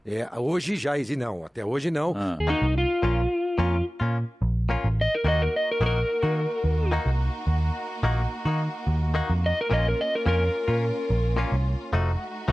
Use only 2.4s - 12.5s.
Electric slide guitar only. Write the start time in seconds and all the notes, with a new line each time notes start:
2.50 D#4
2.78 F4
5.01 D#5
5.15 A#4
5.28 D#5
5.42 A#4
5.56 D#5
5.71 A#4
5.86 A#4
9.46 D#5
9.61 A#4
9.74 D#5
9.88 A#4
10.01 D#5
10.15 A#4
10.28 A#4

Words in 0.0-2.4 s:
É, hoje já existe, não, até hoje não, Ah.